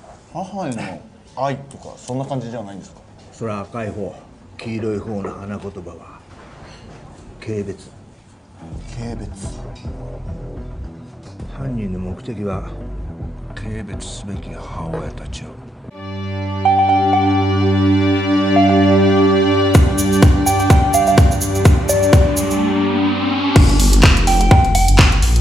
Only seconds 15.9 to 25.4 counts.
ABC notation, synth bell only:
X:1
M:4/4
L:1/16
Q:"Swing 16ths" 1/4=126
K:Cdor
V:1 name="Synth bell"
z6 g g g2 g2 z4 | z6 f f z8 | z6 g g g2 f f z4 | z2 d4 z8 z2 |
z6 g g g2 g2 z4 |]